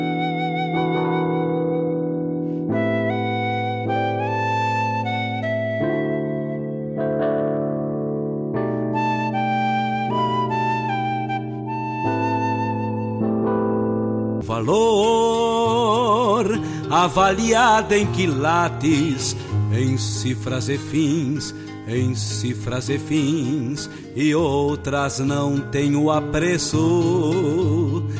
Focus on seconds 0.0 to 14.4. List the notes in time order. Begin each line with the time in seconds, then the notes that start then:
Already playing: E3 B3 D4 F#4 A4 F#5
0.73 E3 B3 D4 F#4 B4
0.95 E3 B3 D4 F#4 A#4
1.05 B4
2.68 A2 A3 C4 G4 B4
2.73 E5
3.10 F#5
3.85 A2 A3 C4 G4 C5 G5
3.96 D5
4.20 G#5
4.28 A5
5.05 F#5
5.42 E5
5.80 D3 A3 E4 F4 C5
5.89 F#4
6.96 D3 A3 E4 F#4
7.00 C5
7.19 D3 A3 E4 F#4 D5
8.53 B2 A3 D#4 G4 D5
8.94 A5
9.33 G5
10.08 B2 A3 D#4 G4 B5
10.12 D#5
10.18 F5
10.49 A5
10.89 G5
11.28 G5
11.67 A5
12.04 A2 A3 C4 G4 B4
13.20 A2 A3 C4 G4 D5
13.43 A2 A3 B3 G4 B4
13.51 C4